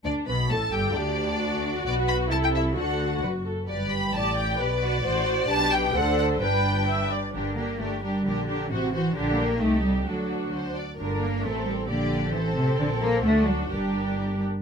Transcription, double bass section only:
X:1
M:2/4
L:1/8
Q:1/4=132
K:G
V:1 name="Double bass section" clef=bass
D,, B,,, A,,, G,,, | D,,4 | B,,,2 C,,2 | D,,2 F,,, z |
G,,,2 A,,,2 | B,,,2 A,,,2 | B,,,2 D,,2 | G,,,3 z |
[K:Gm] G,,,2 G,,,2 | B,,,2 A,,,2 | B,,,2 C,,2 | D,,3 z |
G,,,2 A,,,2 | B,,,2 A,,,2 | B,,,2 D,,2 | G,,,3 z |]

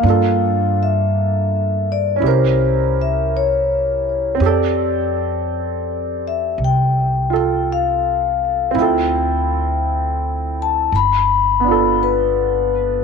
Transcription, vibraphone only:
X:1
M:4/4
L:1/8
Q:"Swing" 1/4=55
K:Flyd
V:1 name="Vibraphone"
f e2 d c e _d2 | d3 e g2 f2 | g3 a b2 B2 |]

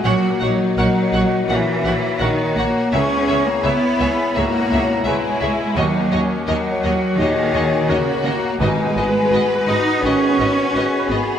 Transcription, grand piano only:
X:1
M:4/4
L:1/8
Q:1/4=84
K:G#m
V:1 name="Grand piano"
(3A,, A, c (3A c F (3A,, A, c (3A c F | (3C,, B, c (3B c E (3G,, B,, c (3B c E | (3D,, A, c (3A c F (3A,, A, c (3A c F | (3G,, B, B (3F B F (3D, B, B (3F B F |]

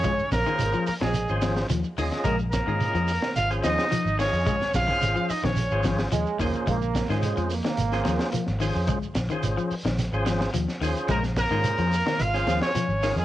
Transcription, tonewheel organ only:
X:1
M:4/4
L:1/16
Q:1/4=109
K:Bbm
V:1 name="Tonewheel organ"
[DFAd] z2 [DFAc]3 z3 [DFAc]3 z2 [DFAe]2- | [DFAe] z2 [DFAe]3 z3 [DFAc]3 z2 [DFAe]2- | [DFAe] z2 [DFAc]3 z3 [DFAc]3 z2 [DFAc]2- | [DFAc] z2 [DFAc]3 z3 [DFAc]3 z2 [DFAc]2- |
[DFAc] z2 [DFAc]3 z3 [DFAc]3 z2 [DFAc]2- | [DFAc] z2 [DFAc]3 z3 [DFAc]3 z2 [DFAB]2 |]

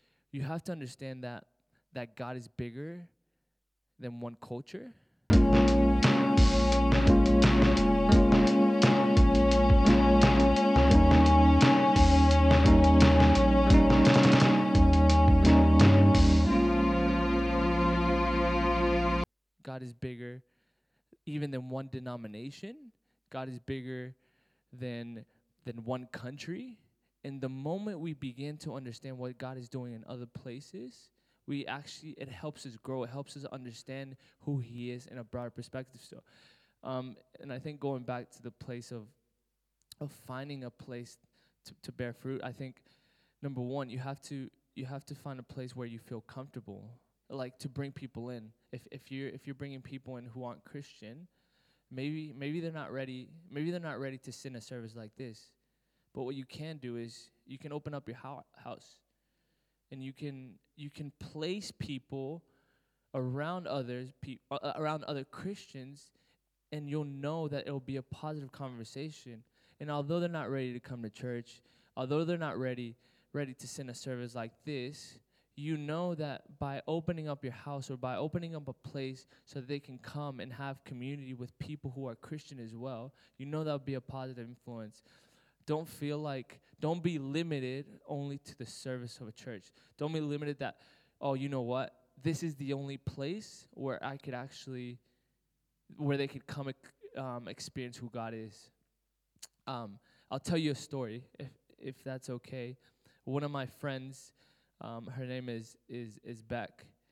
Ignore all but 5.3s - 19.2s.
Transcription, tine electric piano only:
X:1
M:4/4
L:1/16
Q:1/4=86
K:Bbdor
V:1 name="Tine electric piano"
[A,B,DF]8- [A,B,DF]2 [A,B,DF] z4 z | [A,B,DF]8- [A,B,DF]2 [A,B,DF] z4 z | [G,B,DE]8- [G,B,DE]2 [G,B,DE] z4 z | [G,B,DE]8- [G,B,DE]2 [G,B,DE] z4 z |
[A,B,DF]16 |]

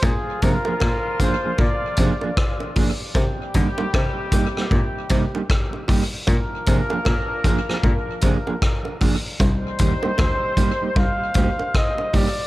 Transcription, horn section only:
X:1
M:4/4
L:1/8
Q:"Swing 16ths" 1/4=77
K:Cm
V:1 name="Horn section"
[D,F,B,F]6- [D,F,B,F] z | [C,G,CG]6- [C,G,CG] z | [F,B,DB]6- [F,B,DB] z | [G,CEc]6- [G,CEc] z |]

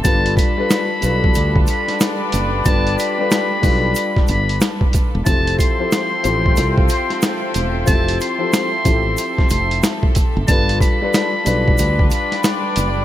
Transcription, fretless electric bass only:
X:1
M:4/4
L:1/16
Q:"Swing 16ths" 1/4=92
K:Gmix
V:1 name="Fretless electric bass" clef=bass
G,,,2 z4 B,,,2 D,,2 z4 _G,,,2 | G,,,2 z4 B,,,2 z2 G,,,2 z3 E,,, | F,,,2 z4 A,,,2 C,,2 z4 E,,,2 | F,,,2 z4 A,,,2 z2 F,,,2 z3 _G,,, |
G,,,2 z4 B,,,2 D,,2 z4 _G,,,2 |]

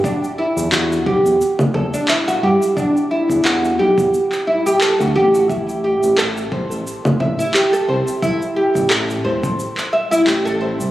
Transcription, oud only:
X:1
M:4/4
L:1/16
Q:"Swing 16ths" 1/4=88
K:Em
V:1 name="Oud"
D z E2 F2 G4 A D E F G z | D z E2 F2 G4 E G A F G F | E z G2 A2 c4 e E G A c z | E z G2 A2 c4 e E G A c z |]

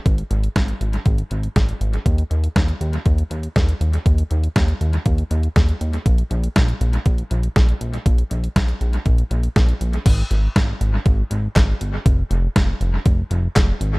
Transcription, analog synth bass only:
X:1
M:4/4
L:1/8
Q:1/4=120
K:Ebmix
V:1 name="Analog synth bass" clef=bass
A,,, A,,, A,,, A,,, A,,, A,,, A,,, A,,, | E,, E,, E,, E,, E,, E,, E,, E,, | E,, E,, E,, E,, E,, E,, E,, E,, | B,,, B,,, B,,, B,,, B,,, B,,, B,,, B,,, |
B,,, B,,, B,,, B,,, B,,, B,,, B,,, B,,, | A,,, A,,, A,,, A,,, A,,, A,,, A,,, G,,, | F,,, F,,, F,,, F,,, F,,, F,,, F,,, A,,, |]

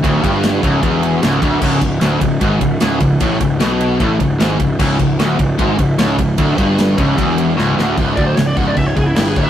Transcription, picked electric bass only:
X:1
M:4/4
L:1/8
Q:1/4=151
K:C#phr
V:1 name="Picked electric bass" clef=bass
D,,, =G,,,2 C,,, E,,,2 C,,, D,,, | C,,, C,,, D,,, C,,, G,,, C,,, C,,, C,,, | A,,, C,,, B,,,2 A,,, C,,, G,,, C,,, | C,,, C,,, D,,, C,,, G,,, C,,, C,,, C,,, |
D,,, =G,,,2 C,,, E,,,2 C,,, D,,, | C,,, D,,, C,,, C,,, C,,, C,,, =G,,, D,,, |]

